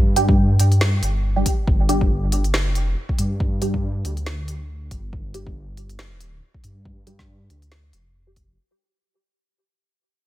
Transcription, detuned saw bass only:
0.00 0.58 G2 medium
0.60 1.01 G2 loud
1.03 1.44 G1 medium
1.68 2.58 G1 loud
2.58 2.84 F#1 loud
2.84 2.95 F1 loud
3.19 4.03 G2 loud
4.05 4.90 D2 loud
4.91 5.11 G1 medium
5.13 6.41 G1 loud
6.64 7.49 G2 medium
7.50 7.92 D2 loud
7.94 8.57 F1 medium

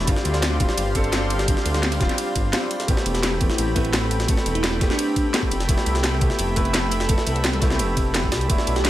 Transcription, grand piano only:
0.00 0.10 E4 loud
0.00 0.10 A4 loud
0.06 0.57 G3 medium
0.06 0.58 C4 medium
0.06 0.58 D4 medium
0.06 0.59 F4 loud
0.60 0.93 G3 medium
0.60 0.93 C4 medium
0.60 0.93 D4 medium
0.60 0.94 F4 loud
0.95 1.00 G3 medium
0.95 1.00 C4 medium
0.95 1.01 D4 medium
0.95 1.01 A4 loud
1.47 1.98 G3 medium
1.47 1.98 C4 medium
1.47 1.99 D4 medium
1.47 1.99 G4 medium
1.99 2.51 G3 loud
1.99 2.51 C4 medium
1.99 2.52 D4 medium
1.99 2.52 F4 loud
2.53 2.58 G3 medium
2.53 2.58 C4 medium
2.53 2.59 D4 medium
2.53 2.59 F4 medium
2.87 3.38 A3 medium
2.87 3.39 B3 medium
2.87 3.39 C4 medium
2.87 3.40 G4 loud
3.40 3.74 A3 medium
3.40 3.74 B3 medium
3.40 3.74 C4 medium
3.40 3.74 G4 medium
3.75 3.81 A3 medium
3.75 3.81 B3 medium
3.75 3.81 C4 medium
3.75 3.82 B4 loud
4.27 4.78 A3 medium
4.27 4.79 B3 medium
4.27 4.79 C4 medium
4.27 4.80 A4 medium
4.80 5.31 A3 loud
4.80 5.32 B3 medium
4.80 5.32 C4 medium
4.80 5.33 G4 loud
5.33 5.39 A3 medium
5.33 5.39 B3 medium
5.33 5.39 C4 medium
5.33 5.39 G4 medium
5.68 6.19 A3 medium
5.68 6.19 B3 medium
5.68 6.20 E4 medium
5.68 6.20 G4 loud
6.21 6.54 A3 medium
6.21 6.55 B3 medium
6.21 6.55 E4 medium
6.21 6.55 G4 loud
6.56 6.62 A3 medium
6.56 6.62 B3 medium
6.56 6.62 E4 medium
6.56 6.62 B4 loud
7.08 7.59 A3 medium
7.08 7.60 B3 medium
7.08 7.60 E4 medium
7.08 7.61 A4 medium
7.61 8.12 A3 loud
7.61 8.12 B3 medium
7.61 8.13 E4 medium
7.61 8.13 G4 loud
8.14 8.19 A3 medium
8.14 8.20 B3 medium
8.14 8.20 E4 medium
8.14 8.20 G4 medium
8.48 8.89 A3 medium
8.48 8.89 B3 medium
8.48 8.89 D4 medium
8.48 8.89 E4 medium

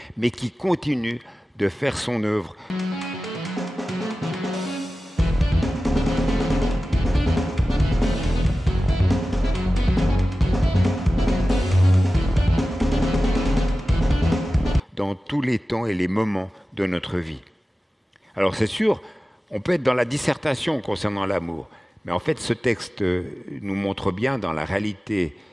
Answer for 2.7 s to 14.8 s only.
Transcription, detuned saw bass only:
5.19 5.45 E1 loud
5.52 5.59 E2 medium
5.85 6.06 D1 medium
6.06 6.16 E1 soft
6.18 6.39 E1 medium
6.40 6.48 E1 soft
6.50 6.76 E1 loud
6.93 7.19 E1 loud
7.27 7.33 E2 medium
7.59 7.85 D1 medium
7.91 8.13 E1 medium
8.13 8.22 E1 soft
8.24 8.50 E1 loud
8.67 8.93 F#1 loud
9.00 9.07 F#2 medium
9.32 9.53 E1 medium
9.54 9.63 F#1 soft
9.65 9.88 F#1 medium
9.88 9.96 F#1 soft
9.98 10.24 F#1 loud
10.41 10.67 F#1 loud
10.74 10.81 F#2 medium
11.07 11.32 E1 medium
11.40 11.61 F#1 medium
11.62 11.70 F#2 soft
11.72 11.98 F#2 loud
12.15 12.41 E1 loud
12.48 12.54 E2 medium
12.80 13.01 D1 medium
13.02 13.11 E1 soft
13.14 13.35 E1 medium
13.35 13.43 E1 soft
13.46 13.72 E1 loud
13.89 14.15 E1 loud
14.22 14.28 E2 medium
14.54 14.80 D1 medium

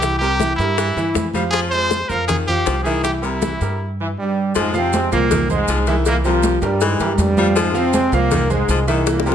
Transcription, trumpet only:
0.00 0.17 G4 loud
0.18 0.55 G4 loud
0.56 1.29 E4 medium
1.50 1.60 G#4 loud
1.70 2.10 C5 loud
2.09 2.27 A#4 medium
2.27 2.36 G#4 medium
2.46 2.82 G4 medium
2.83 3.02 G#4 medium
3.03 3.12 G4 medium
3.22 3.94 E4 medium

